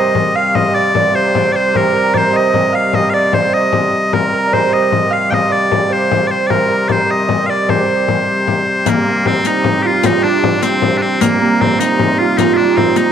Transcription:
Already playing: hurdy-gurdy C3 G3, harp A#4 C5 D#5, bagpipes D#5
0.15 frame drum
0.35 harp F5, bagpipes F5
0.55 bagpipes D#5, harp D#5, frame drum
0.75 bagpipes D5, harp D5, frame drum
0.95 harp D5, frame drum
1.15 harp C5, bagpipes C5, frame drum
1.35 harp D5, frame drum
1.52 harp C5, bagpipes C5 D5
1.74 harp A#4, bagpipes A#4, frame drum
1.93 harp A#4, frame drum
2.14 harp C5, bagpipes C5 D5, frame drum
2.33 harp D#5, bagpipes D#5, frame drum
2.53 harp D#5, frame drum
2.72 harp F5, bagpipes F5
2.93 harp D#5, bagpipes D#5, frame drum
3.10 harp D5, bagpipes F5
3.14 bagpipes D5
3.33 harp C5, bagpipes C5, frame drum
3.54 bagpipes D#5, harp D#5
3.73 frame drum
3.93 frame drum
4.12 hurdy-gurdy C3 G3, harp A#4, bagpipes A#4, frame drum
4.33 harp A#4, frame drum
4.47 harp D5
4.53 harp C5, bagpipes C5, frame drum
4.73 harp D#5, bagpipes D#5, frame drum
4.92 frame drum
5.10 harp F5, bagpipes F5
5.30 harp D#5, bagpipes G5, frame drum
5.34 bagpipes D#5
5.50 harp D5, bagpipes D5, frame drum
5.72 frame drum
5.90 harp C5, bagpipes C5, frame drum
6.11 frame drum
6.27 harp C5, bagpipes C5 D5
6.47 harp A#4, bagpipes A#4 D5, frame drum
6.70 harp A#4, frame drum
6.88 bagpipes C5 D5, frame drum
7.10 harp D#5, bagpipes D#5, frame drum
7.29 harp D#5, frame drum
7.46 harp D5, bagpipes D5 F5
7.68 harp C5, bagpipes C5, frame drum
8.08 frame drum
8.48 frame drum
8.85 hurdy-gurdy C3 G3, harp A#3, bagpipes A#3, riq, frame drum
9.06 harp A#3, frame drum
9.26 harp C4, bagpipes C4, frame drum
9.45 bagpipes D#4, harp D#4, riq, frame drum
9.64 frame drum
9.82 harp F4, bagpipes F4 G4
10.03 harp D#4, bagpipes D#4, riq, frame drum
10.23 bagpipes D4, harp D4, frame drum
10.44 frame drum
10.62 harp C4, bagpipes C4, riq, frame drum
10.82 frame drum
10.98 bagpipes D4
11.02 bagpipes C4
11.21 harp A#3, bagpipes A#3, riq, frame drum
11.41 harp A#3, frame drum
11.61 bagpipes C4, harp C4, frame drum
11.79 bagpipes D#4, harp D#4, riq, frame drum
11.99 frame drum
12.18 bagpipes F4, harp F4
12.37 bagpipes D#4, harp D#4, riq, frame drum
12.54 bagpipes D4 F4, harp D#4
12.64 harp D#4
12.77 bagpipes C4, harp C4, frame drum
12.96 bagpipes D#4, harp D#4, riq

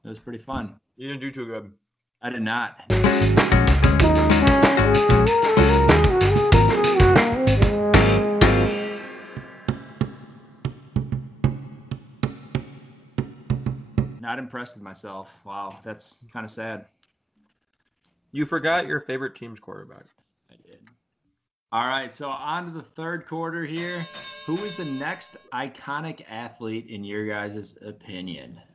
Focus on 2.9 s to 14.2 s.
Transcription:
Already playing: trombone F#3
2.90 fingered electric bass G#1
3.04 upright piano F#3 G#3 C#4 F#4, clean electric guitar G#3 C#4 F#4, open hi-hat, muted conga
3.21 fingered electric bass G#1, closed hi-hat
3.36 snare, high conga
3.52 fingered electric bass A#1, clean electric guitar G#3 C#4 F#4, kick, closed hi-hat, high conga
3.67 fingered electric bass C#2, kick, snare, closed hi-hat
3.83 fingered electric bass D2, clean electric guitar G#3 C#4 G#4, kick, closed hi-hat, high conga
3.99 fingered electric bass D#2, upright piano F3 G#3 C#4 F4, trombone D#4, kick, closed hi-hat
4.06 upright piano F#3
4.15 snare, closed hi-hat
4.30 clean electric guitar G#3 C#4 F#4, closed hi-hat, muted conga
4.42 trombone C#4
4.47 kick, snare, closed hi-hat
4.63 muted fingered electric bass stroke, snare, high conga
4.77 fingered electric bass G#1, clean electric guitar G#3 C#4 F#4, closed hi-hat
4.85 trombone G#4
4.94 closed hi-hat, muted conga
5.09 fingered electric bass A#1, clean electric guitar G#3 C#4 F#4, kick, closed hi-hat, low conga
5.26 trombone A#4, closed hi-hat
5.42 snare, closed hi-hat
5.48 trombone A4
5.57 fingered electric bass C#2, upright piano F#3 G#3 C#4 F4, clean electric guitar G#3 C#4 F#4, open hi-hat, muted conga
5.69 trombone A#4
5.73 closed hi-hat
5.88 fingered electric bass D#2, trombone G#4, snare, high conga
6.04 kick, closed hi-hat, high conga
6.10 trombone F#4
6.20 fingered electric bass G1, snare, closed hi-hat
6.31 trombone G#4
6.36 closed hi-hat, high conga
6.52 fingered electric bass G#1, upright piano F#3 A#3 C4 F4, trombone A#4, kick, closed hi-hat
6.68 snare, closed hi-hat
6.74 trombone G#4
6.84 closed hi-hat, muted conga
6.96 fingered electric bass F#1, trombone F#4, kick, snare, closed hi-hat
7.16 trombone A#3, snare, high conga
7.32 muted fingered electric bass stroke
7.37 trombone C4
7.47 fingered electric bass G#1, closed hi-hat, muted conga
7.57 trombone G#3
7.62 kick, closed hi-hat, low conga
7.94 fingered electric bass G#1, upright piano F#3 A#3 C4 F4, clean electric guitar F#3 C4 F4, kick, snare, crash
8.41 fingered electric bass G#1, upright piano F#3 A#3 C4 F4, clean electric guitar F#3 C4 F4, kick, snare, crash
9.37 muted conga
9.68 high conga
10.01 muted conga
10.65 muted conga
10.96 high conga
11.12 high conga
11.44 high conga
11.91 muted conga
12.23 high conga
12.55 muted conga
13.18 muted conga
13.50 high conga
13.66 high conga
13.98 high conga

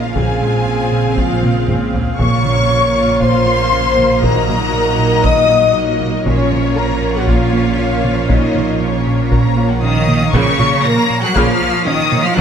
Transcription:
Already playing: double bass section A#1, cello section A#2, trombone section C#3 A#3, analog synth pad C#3 A#3 A#4 F5, viola section A#3 F4, violin section F5
0.03 french horn section F4, violin section F5
0.15 analog synth bass A#2, synth pluck F3, viola section C4, analog synth pad C4 G#4, trombone section C4, french horn section G#4, violin section G#5, taiko
0.41 analog synth bass A#2, synth pluck G#3
0.67 analog synth bass A#2
0.92 analog synth bass A#2
1.16 analog synth bass A#2, synth pluck F3, french horn section F4, violin section F5, taiko
1.43 analog synth bass A#3, synth pluck C4, taiko mid
1.68 analog synth bass A#2, synth pluck G#3, taiko low-mid
1.94 analog synth bass A#3, taiko low
2.18 double bass section A#1, analog synth bass A#2, cello section A#2, trombone section F3 A#3, analog synth pad A#3 A#4, viola section A#3 F4, synth pluck A#3, french horn section C#5, violin section F5 C#6, taiko
2.44 analog synth bass A#2, synth pluck C#4, taiko mid
2.70 analog synth bass A#2
2.95 analog synth bass A#2
3.21 analog synth bass A#2, synth pluck A#3, french horn section C5, violin section C6, taiko
3.46 analog synth bass A#3, synth pluck F4
3.72 analog synth bass A#2, synth pluck C#4
3.97 analog synth bass A#3, taiko mid
4.22 analog synth bass A#2, synth pluck D#3, analog synth pad F#3 D#5, trombone section F#3 D#4, viola section F#4, french horn section A#4, violin section D#5 A#5, taiko
4.48 analog synth bass A#2, synth pluck F#3, taiko mid
4.74 analog synth bass A#2
4.99 analog synth bass A#2
5.24 analog synth bass A#2, synth pluck D#3, french horn section D#5, violin section D#6, taiko
5.49 analog synth bass A#3, synth pluck A#3
5.74 analog synth bass A#2, synth pluck F#3, french horn section D#4, violin section D#5
6.01 analog synth bass A#3, taiko mid
6.25 double bass section A#1, analog synth bass A#2, cello section A#2, analog synth pad F3 C#5, trombone section F3 C#4, viola section A#3 F4, synth pluck A#3, french horn section C#4, violin section C#5, taiko
6.51 analog synth bass A#2, synth pluck C#4, taiko mid
6.77 analog synth bass A#2, french horn section A#4, violin section A#5
7.02 analog synth bass A#2
7.15 french horn section F#4, violin section F#5
7.27 analog synth bass A#2, synth pluck A#3, french horn section F4, violin section F5, taiko
7.53 analog synth bass A#3, synth pluck F4
7.78 analog synth bass A#2, synth pluck C#4
8.04 analog synth bass A#3, taiko mid
8.29 analog synth bass A#2, analog synth pad A#3 A#4, synth pluck A#3, french horn section D#4, violin section D#5, taiko
8.55 analog synth bass A#2, synth pluck C#4, taiko mid
8.80 analog synth bass A#2, french horn section C#4, violin section C#5
9.07 analog synth bass A#2
9.31 analog synth bass A#2, synth pluck A#3, violin section A#5, taiko
9.57 analog synth bass A#3, synth pluck F4
9.71 violin section F#5
9.82 analog synth bass A#2, cello section D#3, synth pluck C#4, french horn section D#4, violin section D#5 F5 D#6
10.08 analog synth bass A#3, taiko mid
10.33 double bass section A#1, analog synth bass A#2, cello section C#3, viola section C#3 A#3, trombone section F3 A#3, analog synth pad F3 A#3 A#4 C#5, synth pluck A#3, french horn section C#4, violin section C#5 C#6, taiko
10.59 double bass section A#1, analog synth bass A#2, viola section A#3 F4, synth pluck C#4, taiko mid
10.84 analog synth bass A#2, cello section A#3, french horn section A#4, violin section A#5 A#6
11.10 analog synth bass A#2
11.23 cello section F#3, french horn section F#4, violin section F#5 F#6
11.35 double bass section A#1, analog synth bass A#2, viola section C#3 A#3, cello section F3, trombone section F3 A#3, synth pluck A#3, french horn section F4, violin section F5 F6, taiko
11.61 double bass section A#1, viola section A#3 F4, analog synth bass A#3, synth pluck F4
11.85 double bass section A#1, analog synth bass A#2, cello section D#3, viola section F3 C#4, synth pluck C#4, french horn section D#4, violin section D#5 D#6
12.12 analog synth bass A#3, taiko mid
12.24 cello section F3, french horn section F4, violin section F5 F6
12.36 double bass section A#1, analog synth bass A#2, viola section D#3 F#3, trombone section D#3 A#3, cello section F#3, analog synth pad F#3 D#5, french horn section F#4, violin section F#6, taiko

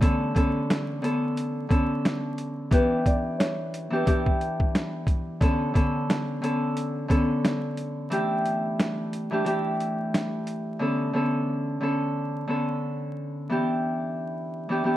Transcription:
Already playing: harp A3 G4
0.01 harp D3 B3 C#4 A4, kick, closed hi-hat
0.35 harp D3 B3 C#4 A4, kick, closed hi-hat
0.70 snare, closed hi-hat
1.02 harp D3 B3 C#4 A4, closed hi-hat
1.37 closed hi-hat
1.69 harp D3 B3 C#4 A4, kick, closed hi-hat
2.05 snare, closed hi-hat
2.38 closed hi-hat
2.71 harp E3 B3 D4 G4, upright piano B4, kick, closed hi-hat
3.06 upright piano D5, kick, closed hi-hat
3.39 upright piano C#5, snare, closed hi-hat
3.74 closed hi-hat
3.90 harp E3 B3 D4 G4, upright piano B4
4.05 harp E3 B3 D4 G4, kick, closed hi-hat
4.26 kick
4.41 closed hi-hat
4.60 kick
4.75 snare, closed hi-hat
5.07 kick, closed hi-hat
5.40 harp D3 B3 C#4 A4, kick, closed hi-hat
5.74 harp D3 B3 C#4 A4, kick, closed hi-hat
6.10 snare, closed hi-hat
6.42 harp D3 B3 C#4 A4, closed hi-hat
6.77 closed hi-hat
7.08 harp D3 B3 C#4 A4, kick, closed hi-hat
7.45 snare, closed hi-hat
7.77 closed hi-hat
8.10 harp E3 A3 D4 G4, closed hi-hat
8.46 closed hi-hat
8.80 snare, closed hi-hat
9.13 closed hi-hat
9.31 harp E3 A3 D4 G4
9.44 harp E3 A3 D4 G4, closed hi-hat
9.80 closed hi-hat
10.14 snare, closed hi-hat
10.47 closed hi-hat
10.79 harp D3 B3 C#4 A4
11.13 harp D3 B3 C#4 A4
11.80 harp D3 B3 C#4 A4
12.48 harp D3 B3 C#4 A4
13.49 harp E3 B3 D4 G4
14.69 harp E3 B3 D4 G4
14.84 harp E3 B3 D4 G4

